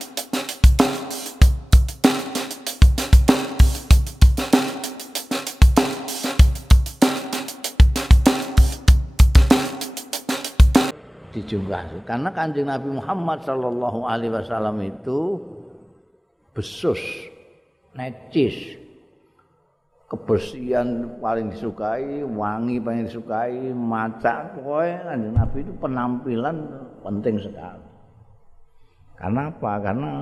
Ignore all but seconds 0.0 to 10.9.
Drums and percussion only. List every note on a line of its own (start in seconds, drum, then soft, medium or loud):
0.01 closed hi-hat soft
0.17 closed hi-hat medium
0.33 snare soft
0.33 closed hi-hat soft
0.49 closed hi-hat medium
0.64 kick loud
0.64 closed hi-hat medium
0.79 snare loud
0.79 closed hi-hat medium
0.95 closed hi-hat soft
1.11 open hi-hat medium
1.26 closed hi-hat soft
1.42 kick loud
1.42 closed hi-hat medium
1.72 kick loud
1.72 closed hi-hat medium
1.89 closed hi-hat soft
2.04 snare loud
2.04 closed hi-hat medium
2.19 closed hi-hat soft
2.35 snare soft
2.35 closed hi-hat medium
2.51 closed hi-hat medium
2.67 closed hi-hat medium
2.82 kick loud
2.82 closed hi-hat soft
2.98 snare soft
2.98 closed hi-hat medium
3.13 kick loud
3.13 closed hi-hat medium
3.28 snare loud
3.28 closed hi-hat medium
3.59 kick loud
3.59 open hi-hat medium
3.75 closed hi-hat soft
3.91 kick loud
3.91 closed hi-hat medium
4.07 closed hi-hat soft
4.22 kick loud
4.22 closed hi-hat medium
4.37 snare soft
4.37 closed hi-hat soft
4.53 snare loud
4.53 closed hi-hat medium
4.68 closed hi-hat soft
4.84 closed hi-hat medium
5.00 closed hi-hat soft
5.15 closed hi-hat medium
5.31 snare soft
5.31 closed hi-hat soft
5.47 closed hi-hat medium
5.62 kick loud
5.62 closed hi-hat medium
5.77 snare loud
5.77 closed hi-hat medium
5.93 closed hi-hat soft
6.08 open hi-hat medium
6.24 snare soft
6.24 closed hi-hat soft
6.39 kick loud
6.39 closed hi-hat medium
6.55 closed hi-hat soft
6.70 kick loud
6.70 closed hi-hat medium
6.86 closed hi-hat soft
7.02 snare loud
7.02 closed hi-hat medium
7.17 closed hi-hat soft
7.33 snare soft
7.33 closed hi-hat medium
7.48 closed hi-hat medium
7.64 closed hi-hat loud
7.80 kick loud
7.80 closed hi-hat soft
7.96 snare soft
7.96 closed hi-hat medium
8.11 kick loud
8.11 closed hi-hat medium
8.26 snare loud
8.26 closed hi-hat medium
8.42 closed hi-hat soft
8.57 kick medium
8.57 open hi-hat medium
8.72 closed hi-hat soft
8.88 kick loud
8.88 closed hi-hat medium
9.19 kick loud
9.19 closed hi-hat medium
9.35 kick loud
9.35 snare soft
9.35 closed hi-hat soft
9.50 snare loud
9.50 closed hi-hat medium
9.65 closed hi-hat soft
9.81 closed hi-hat medium
9.97 closed hi-hat medium
10.13 closed hi-hat medium
10.29 snare soft
10.29 closed hi-hat soft
10.44 closed hi-hat medium
10.60 kick medium
10.60 closed hi-hat medium
10.75 snare loud
10.75 closed hi-hat medium